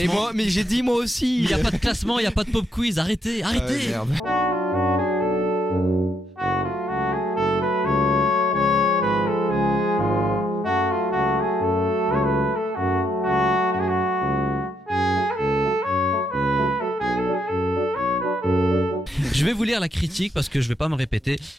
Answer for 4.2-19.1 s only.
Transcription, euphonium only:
\new Staff \with { instrumentName = "Euphonium" } { \clef bass \time 9/8 \key fis \minor \tempo 4. = 85 fis1 r8 | fis1~ fis8 | eis1~ eis8 | fis1~ fis8 |
fis1 r8 | r8 fis8 r8 fis8 r8 fis8 r8 fis8 fis8 | r8 fis8 r8 fis8 r8 fis8 r8 fis8 fis8 | }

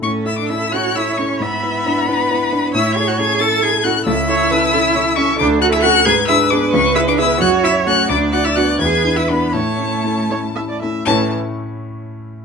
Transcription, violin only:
\new Staff \with { instrumentName = "Violin" } { \time 6/8 \key a \major \tempo 4. = 88 cis'''8 e'''16 d'''16 e'''8 fis'''8 e'''8 cis'''8 | b''2. | e'''8 gis'''16 fis'''16 gis'''8 a'''8 gis'''8 fis'''8 | e'''2~ e'''8 cis'''8 |
d'''8 fis'''16 e'''16 fis'''8 gis'''8 e'''8 d'''8 | cis'''8 e'''16 d'''16 e'''8 fis'''8 e'''8 fis'''8 | d'''8 fis'''16 e'''16 fis'''8 gis'''8. e'''16 b''8 | a''2~ a''8 r8 |
a''8 r2 r8 | }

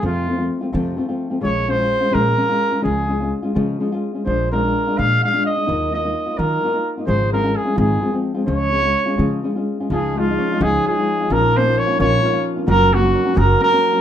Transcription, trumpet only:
\new Staff \with { instrumentName = "Trumpet" } { \time 6/8 \key des \major \tempo 4. = 86 f'4 r2 | des''8 c''4 bes'4. | aes'4 r2 | c''8 bes'4 f''8 f''8 ees''8~ |
ees''8 ees''4 bes'4 r8 | c''8 bes'8 aes'8 aes'4 r8 | des''2 r4 | aes'8 f'4 aes'8 aes'4 |
bes'8 c''8 des''8 des''4 r8 | bes'8 ges'4 bes'8 bes'4 | }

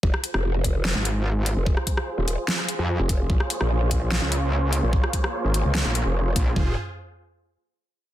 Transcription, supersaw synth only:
\new Staff \with { instrumentName = "Supersaw synth" } { \time 4/4 \key f \minor \tempo 4 = 147 << { <aes' c''>1~ | <aes' c''>1 | <bes c'' des''>1~ | <bes c'' des''>1 |
<f' aes' c''>8 r2. r8 | } \\ { f'1~ | f'1~ | f'1~ | f'1 |
r1 | } >> }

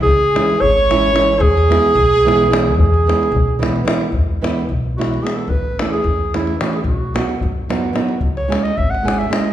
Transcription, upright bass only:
\new Staff \with { instrumentName = "Upright bass" } { \clef bass \time 5/8 \key e \major \tempo 4 = 110 cis,4 gis,,4. | e,4 b,,4. | e,4 b,,4. | e,4 b,,4. |
a,,4 e,4. | b,,4 fis,4. | cis,4 gis,,4. | }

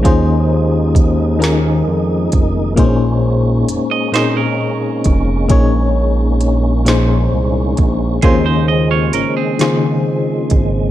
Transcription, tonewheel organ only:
\new Staff \with { instrumentName = "Tonewheel organ" } { \clef bass \time 6/8 \key bes \minor \tempo 4. = 44 << { <ees ees'>2. | <bes des'>2.~ | <bes des'>2. | <des ees>2. | } \\ { aes2. | aes2.~ | aes2.~ | aes2. | } >> }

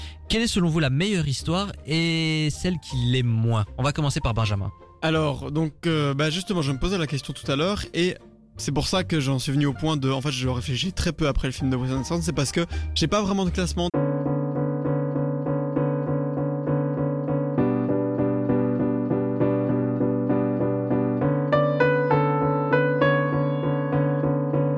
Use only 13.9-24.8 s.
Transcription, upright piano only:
\new Staff \with { instrumentName = "Upright piano" } { \time 6/8 \key b \minor \tempo 4. = 66 <d b cis'>8 <d b cis'>8 <d b cis'>8 <d b cis'>8 <d b cis'>8 <d b cis'>8 | <d b cis'>8 <d b cis'>8 <d b cis'>8 <d b cis'>8 <d b cis'>8 <d b cis'>8 | <b, g b d'>8 <b, g b d'>8 <b, g b d'>8 <b, g b d'>8 <b, g b d'>8 <b, g b d'>8 | <b, g b d'>8 <b, g b d'>8 <b, g b d'>8 <b, g b d'>8 <b, g b d'>8 <b, g b d'>8 |
<d b cis'>8 <d b cis'>8 <d b cis'>8 <d b cis'>8 <d b cis'>8 <d b cis'>8 | <d b cis'>8 <d b cis'>8 <d b cis'>8 <d b cis'>8 <d b cis'>8 <d b cis'>8 | }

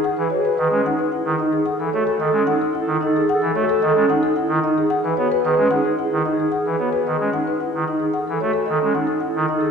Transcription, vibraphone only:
\new Staff \with { instrumentName = "Vibraphone" } { \time 3/4 \key fis \dorian \tempo 4 = 111 gis'16 b'16 fis'16 r16 b'16 cis'16 dis'16 r16 e'16 r16 dis'16 r16 | gis'16 a'16 fis'16 r16 a'16 cis'16 dis'16 r16 e'16 r16 dis'16 r16 | gis'16 a'16 fis'16 r16 a'16 cis'16 dis'16 r16 e'16 r16 dis'16 r16 | gis'16 b'16 fis'16 r16 b'16 cis'16 dis'16 r16 e'16 r16 dis'16 r16 |
gis'16 b'16 fis'16 r16 b'16 cis'16 dis'16 r16 e'16 r16 dis'16 r16 | gis'16 a'16 fis'16 r16 a'16 cis'16 dis'16 r16 e'16 r16 dis'16 r16 | }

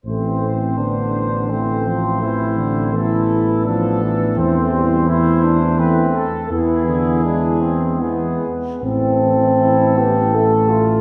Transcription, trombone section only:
\new Staff \with { instrumentName = "Trombone section" } { \time 3/4 \key a \minor \tempo 4 = 83 << { r2. | r2. | r2. | r2 b4 |
c'4. b8 a4 | } \\ { a8 c'8 b4 a4 | c'4 b2 | a8 g8 a2 | b4 gis4 gis8 r8 |
r2. | } >> }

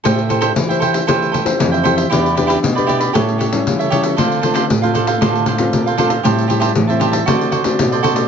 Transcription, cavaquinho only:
\new Staff \with { instrumentName = "Cavaquinho" } { \time 4/4 \key a \minor \tempo 4 = 116 <a' c'' e'' g''>8 <a' c'' e'' g''>16 <a' c'' e'' g''>16 r16 <c'' e'' g''>16 <a' c'' e'' g''>16 <c'' e'' g''>16 <a' c'' e'' g''>8 <a' c'' e'' g''>8. <c'' e'' g''>16 <a' c'' e'' g''>16 <c'' e'' g''>16 | <e' g' b' d''>8 <e' g' b' d''>16 <e' g' b' d''>16 r16 <g' b' d''>16 <e' g' b' d''>16 <g' b' d''>16 <g' a' cis'' e''>8 <g' a' cis'' e''>8. <a' cis'' e''>16 <g' a' cis'' e''>16 <a' cis'' e''>16 | <d' a' c'' f''>8 <d' a' c'' f''>16 <d' a' c'' f''>16 r16 <a' c'' f''>16 <d' a' c'' f''>16 <a' c'' f''>16 <d' a' c'' f''>8 <d' a' c'' f''>8. <a' c'' f''>16 <d' a' c'' f''>16 <a' f''>16 | <g' c'' e'' a''>8 <g' c'' e'' a''>16 <g' c'' e'' a''>16 r16 <c'' e'' a''>16 <g' c'' e'' a''>16 <c'' e'' a''>16 <fis' a' c'' d''>8 <fis' a' c'' d''>8. <a' c'' d''>16 <fis' a' c'' d''>16 <a' c'' d''>16 | }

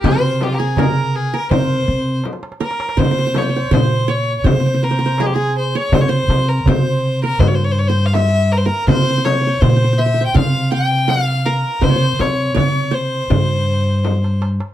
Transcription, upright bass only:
\new Staff \with { instrumentName = "Upright bass" } { \clef bass \time 4/4 \tempo 4 = 81 c2 c8 c8 r4 | c4 bes,4 c2 | c8 c8 c4 g,2 | c4 bes,4 c2 |
c8 c8 c4 g,2 | }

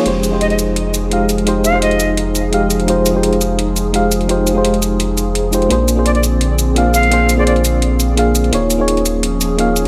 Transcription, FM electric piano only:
\new Staff \with { instrumentName = "FM electric piano" } { \time 4/4 \key bes \dorian \tempo 4 = 170 <aes ees' f' g' c''>8. <aes ees' f' g' c''>16 r2 <aes ees' f' g' f''>16 r8. | <aes ees' f' g' c''>8. <aes ees' f' g' c''>16 r2 <aes ees' f' g' f''>16 r8. | <aes ees' f' g' c''>8. <aes ees' f' g' c''>16 r2 <aes ees' f' g' f''>16 r8. | <aes ees' f' g' c''>8. <aes ees' f' g' c''>16 r2 r8 <aes ees' f' g' c''>8 |
<bes d' f' aes' c''>8. <bes d' f' aes' c''>16 r2 <bes d' f' aes' f''>16 r8. | <bes d' f' aes' c''>8. <bes d' f' aes' c''>16 r2 <bes d' f' aes' f''>16 r8. | <bes ees' f' aes' des''>8. <bes ees' f' aes' des''>16 r2 <bes ees' f' aes' f''>16 r8. | }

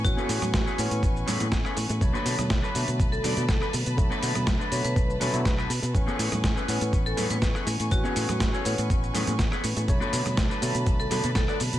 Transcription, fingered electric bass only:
\new Staff \with { instrumentName = "Fingered electric bass" } { \clef bass \time 4/4 \key b \dorian \tempo 4 = 122 a,,16 r16 a,16 a,16 a,,16 r16 a,16 a,16 a,,8 a,16 a,16 a,,16 r16 a,16 a,16 | b,,16 r16 b,16 b,16 b,,16 r16 b,16 b,16 b,,8 b,16 b,16 b,,16 r16 b,16 b,16 | b,,16 r16 b,16 b,16 b,,16 r16 b,16 b,16 b,,8 b,16 b,16 b,,8 b,16 b,16 | a,,16 r16 a,16 a,16 a,,16 r16 a,16 a,16 a,,8 a,16 a,16 a,,16 r16 a,16 a,16 |
a,,16 r16 a,16 a,16 a,,16 r16 a,16 a,16 a,,8 a,16 a,16 a,,16 r16 a,16 a,16 | b,,16 r16 b,16 b,16 b,,16 r16 b,16 b,16 b,,8 b,16 b,16 b,,16 r16 b,16 b,16 | }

